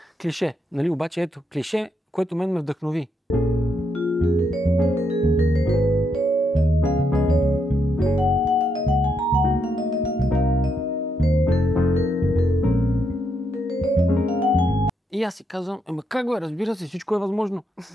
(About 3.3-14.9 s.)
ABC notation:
X:1
M:4/4
L:1/16
Q:"Swing 16ths" 1/4=103
K:Bbm
V:1 name="Vibraphone"
=A z3 F2 _A B d2 c B A2 B c | _c3 d3 e2 f2 e d2 z3 | d g2 g f e g a b g2 f e e f e | f2 e4 c2 =A3 B3 A2 |
z6 B c d e2 f g a2 z |]
V:2 name="Reed electric piano"
[F,B,DA]6 z4 [F,B,DA]4 z2 | [G,_CEGA]6 z2 [F,CDA]2 [F,CDA]4 z2 | [G,B,EGA]6 z4 [G,=A,B,EG]4 z2 | [G,CEB]6 z2 [F,CE=A]2 [F,CEF]4 z2 |
[A,CDB]6 z4 [A,CDAB]4 z2 |]
V:3 name="Fingered electric bass" clef=bass
B,,,3 z3 F,,2 z F,,2 z2 E,, E,,2 | A,,,3 z3 E,,2 D,, D, D,, E,, D,, z D,,2 | G,,,3 z3 D,,2 z D,,2 z4 C,, | C,,3 z3 E,,2 F,,,2 F,,,2 z G,,, F,,,2 |
B,,,3 z6 F,,2 z2 F,, A,,,2 |]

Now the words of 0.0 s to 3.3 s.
Клише. Нали? Обаче ето, клише, което мен ме вдъхнови.